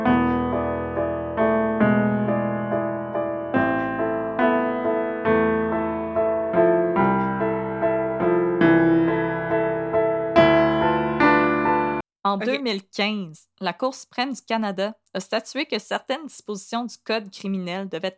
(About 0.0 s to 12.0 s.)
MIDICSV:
0, 0, Header, 1, 2, 480
1, 0, Start_track
1, 0, Tempo, 873362
1, 45, Time_signature, 4, 2, 24, 8
1, 1485, Tempo, 859599
1, 3405, Tempo, 837989
1, 5325, Tempo, 869565
1, 6713, End_track
2, 0, Start_track
2, 0, Title_t, "Grand piano"
2, 0, Program_c, 0, 0
2, 0, Control_c, 0, 64, 127
2, 0, Note_on_c, 0, 40, 41
2, 0, Note_on_c, 0, 57, 73
2, 0, Note_on_c, 0, 60, 70
2, 0, Note_on_c, 0, 64, 39
2, 0, Note_on_c, 0, 69, 37
2, 0, Note_on_c, 0, 72, 40
2, 29, Note_on_c, 0, 59, 80
2, 35, Note_on_c, 0, 28, 45
2, 40, Note_off_c, 0, 40, 0
2, 40, Note_on_c, 0, 40, 50
2, 53, Control_c, 0, 64, 0
2, 56, Note_off_c, 0, 69, 0
2, 56, Note_off_c, 0, 72, 0
2, 58, Note_off_c, 0, 57, 0
2, 58, Note_off_c, 0, 60, 0
2, 59, Note_off_c, 0, 64, 0
2, 136, Control_c, 0, 64, 127
2, 273, Note_off_c, 0, 28, 0
2, 275, Note_off_c, 0, 40, 0
2, 288, Note_on_c, 0, 64, 36
2, 288, Note_on_c, 0, 68, 36
2, 290, Note_on_c, 0, 74, 40
2, 505, Note_off_c, 0, 64, 0
2, 506, Note_off_c, 0, 68, 0
2, 506, Note_off_c, 0, 74, 0
2, 529, Note_on_c, 0, 64, 39
2, 529, Note_on_c, 0, 68, 39
2, 532, Note_on_c, 0, 74, 43
2, 745, Note_off_c, 0, 64, 0
2, 745, Note_off_c, 0, 68, 0
2, 746, Note_off_c, 0, 74, 0
2, 755, Note_on_c, 0, 57, 68
2, 758, Note_off_c, 0, 59, 0
2, 768, Note_on_c, 0, 64, 32
2, 769, Note_on_c, 0, 68, 38
2, 772, Note_on_c, 0, 74, 37
2, 984, Note_off_c, 0, 64, 0
2, 985, Note_off_c, 0, 68, 0
2, 986, Note_off_c, 0, 74, 0
2, 991, Note_on_c, 0, 56, 75
2, 999, Note_off_c, 0, 57, 0
2, 1003, Note_on_c, 0, 47, 46
2, 1237, Note_off_c, 0, 47, 0
2, 1251, Note_on_c, 0, 64, 35
2, 1252, Note_on_c, 0, 68, 38
2, 1255, Note_on_c, 0, 74, 45
2, 1466, Note_off_c, 0, 64, 0
2, 1467, Note_off_c, 0, 68, 0
2, 1468, Note_off_c, 0, 74, 0
2, 1491, Note_on_c, 0, 64, 38
2, 1494, Note_on_c, 0, 74, 42
2, 1495, Note_on_c, 0, 68, 37
2, 1706, Note_off_c, 0, 64, 0
2, 1708, Note_off_c, 0, 74, 0
2, 1709, Note_off_c, 0, 68, 0
2, 1729, Note_on_c, 0, 64, 42
2, 1732, Note_on_c, 0, 68, 37
2, 1735, Note_on_c, 0, 74, 45
2, 1944, Note_off_c, 0, 64, 0
2, 1945, Note_off_c, 0, 68, 0
2, 1947, Note_off_c, 0, 74, 0
2, 1952, Note_on_c, 0, 60, 76
2, 1958, Note_off_c, 0, 56, 0
2, 1963, Note_on_c, 0, 33, 57
2, 1974, Control_c, 0, 64, 0
2, 2074, Control_c, 0, 64, 127
2, 2194, Note_off_c, 0, 33, 0
2, 2202, Note_on_c, 0, 64, 43
2, 2206, Note_on_c, 0, 69, 39
2, 2208, Note_on_c, 0, 76, 42
2, 2418, Note_off_c, 0, 64, 0
2, 2420, Note_off_c, 0, 69, 0
2, 2421, Note_off_c, 0, 76, 0
2, 2426, Note_on_c, 0, 59, 80
2, 2434, Note_off_c, 0, 60, 0
2, 2438, Note_on_c, 0, 64, 39
2, 2441, Note_on_c, 0, 69, 40
2, 2446, Note_on_c, 0, 76, 53
2, 2656, Note_off_c, 0, 64, 0
2, 2658, Note_off_c, 0, 69, 0
2, 2660, Note_off_c, 0, 76, 0
2, 2679, Note_on_c, 0, 64, 36
2, 2682, Note_on_c, 0, 69, 39
2, 2686, Note_on_c, 0, 76, 43
2, 2897, Note_off_c, 0, 64, 0
2, 2898, Note_off_c, 0, 69, 0
2, 2900, Note_off_c, 0, 76, 0
2, 2908, Note_on_c, 0, 57, 80
2, 2913, Note_off_c, 0, 59, 0
2, 2922, Note_on_c, 0, 40, 48
2, 3157, Note_off_c, 0, 40, 0
2, 3168, Note_on_c, 0, 64, 42
2, 3169, Note_on_c, 0, 69, 45
2, 3172, Note_on_c, 0, 76, 47
2, 3385, Note_off_c, 0, 64, 0
2, 3385, Note_off_c, 0, 69, 0
2, 3387, Note_off_c, 0, 76, 0
2, 3412, Note_on_c, 0, 64, 39
2, 3417, Note_on_c, 0, 69, 43
2, 3418, Note_on_c, 0, 76, 49
2, 3630, Note_off_c, 0, 64, 0
2, 3631, Note_on_c, 0, 53, 79
2, 3632, Note_off_c, 0, 69, 0
2, 3633, Note_off_c, 0, 76, 0
2, 3643, Note_off_c, 0, 57, 0
2, 3644, Note_on_c, 0, 64, 50
2, 3648, Note_on_c, 0, 69, 50
2, 3653, Note_on_c, 0, 76, 48
2, 3866, Note_off_c, 0, 64, 0
2, 3868, Note_off_c, 0, 69, 0
2, 3871, Note_off_c, 0, 76, 0
2, 3874, Note_on_c, 0, 55, 78
2, 3882, Note_off_c, 0, 53, 0
2, 3891, Note_on_c, 0, 36, 60
2, 3901, Control_c, 0, 64, 0
2, 3996, Control_c, 0, 64, 127
2, 4121, Note_off_c, 0, 36, 0
2, 4123, Note_on_c, 0, 64, 41
2, 4126, Note_on_c, 0, 69, 46
2, 4128, Note_on_c, 0, 76, 49
2, 4336, Note_off_c, 0, 64, 0
2, 4338, Note_off_c, 0, 69, 0
2, 4339, Note_off_c, 0, 76, 0
2, 4364, Note_on_c, 0, 69, 48
2, 4367, Note_on_c, 0, 64, 46
2, 4369, Note_on_c, 0, 76, 54
2, 4576, Note_off_c, 0, 69, 0
2, 4578, Note_off_c, 0, 64, 0
2, 4578, Note_off_c, 0, 76, 0
2, 4585, Note_on_c, 0, 53, 84
2, 4589, Note_off_c, 0, 55, 0
2, 4594, Note_on_c, 0, 64, 42
2, 4598, Note_on_c, 0, 69, 44
2, 4598, Note_on_c, 0, 76, 51
2, 4815, Note_off_c, 0, 64, 0
2, 4817, Note_off_c, 0, 69, 0
2, 4817, Note_off_c, 0, 76, 0
2, 4819, Note_on_c, 0, 52, 96
2, 4833, Note_off_c, 0, 53, 0
2, 4835, Note_on_c, 0, 36, 54
2, 5074, Note_off_c, 0, 36, 0
2, 5086, Note_on_c, 0, 64, 53
2, 5086, Note_on_c, 0, 69, 50
2, 5090, Note_on_c, 0, 76, 55
2, 5302, Note_off_c, 0, 64, 0
2, 5302, Note_off_c, 0, 69, 0
2, 5304, Note_off_c, 0, 76, 0
2, 5329, Note_on_c, 0, 64, 43
2, 5334, Note_on_c, 0, 69, 51
2, 5334, Note_on_c, 0, 76, 56
2, 5545, Note_off_c, 0, 64, 0
2, 5548, Note_off_c, 0, 69, 0
2, 5548, Note_off_c, 0, 76, 0
2, 5567, Note_on_c, 0, 64, 52
2, 5568, Note_on_c, 0, 69, 54
2, 5573, Note_on_c, 0, 76, 51
2, 5794, Note_off_c, 0, 64, 0
2, 5795, Note_off_c, 0, 69, 0
2, 5798, Note_off_c, 0, 76, 0
2, 5803, Note_on_c, 0, 64, 116
2, 5806, Note_off_c, 0, 52, 0
2, 5815, Note_on_c, 0, 38, 70
2, 5826, Control_c, 0, 64, 0
2, 5908, Control_c, 0, 64, 127
2, 6049, Note_off_c, 0, 38, 0
2, 6052, Note_on_c, 0, 65, 51
2, 6053, Note_on_c, 0, 71, 52
2, 6058, Note_on_c, 0, 81, 50
2, 6266, Note_off_c, 0, 65, 0
2, 6267, Note_off_c, 0, 71, 0
2, 6269, Note_on_c, 0, 62, 96
2, 6270, Note_off_c, 0, 81, 0
2, 6282, Note_on_c, 0, 65, 56
2, 6284, Note_on_c, 0, 71, 57
2, 6285, Note_off_c, 0, 64, 0
2, 6286, Note_on_c, 0, 81, 60
2, 6501, Note_off_c, 0, 65, 0
2, 6502, Note_off_c, 0, 71, 0
2, 6503, Note_off_c, 0, 81, 0
2, 6515, Note_on_c, 0, 65, 47
2, 6517, Note_on_c, 0, 71, 51
2, 6518, Note_on_c, 0, 81, 51
2, 6713, Note_off_c, 0, 62, 0
2, 6713, Note_off_c, 0, 65, 0
2, 6713, Note_off_c, 0, 71, 0
2, 6713, Note_off_c, 0, 81, 0
2, 6713, End_track
0, 0, End_of_file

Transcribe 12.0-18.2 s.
En Ok. 2015, la Cour suprême du Canada a statué que certaines dispositions du Code criminel devaient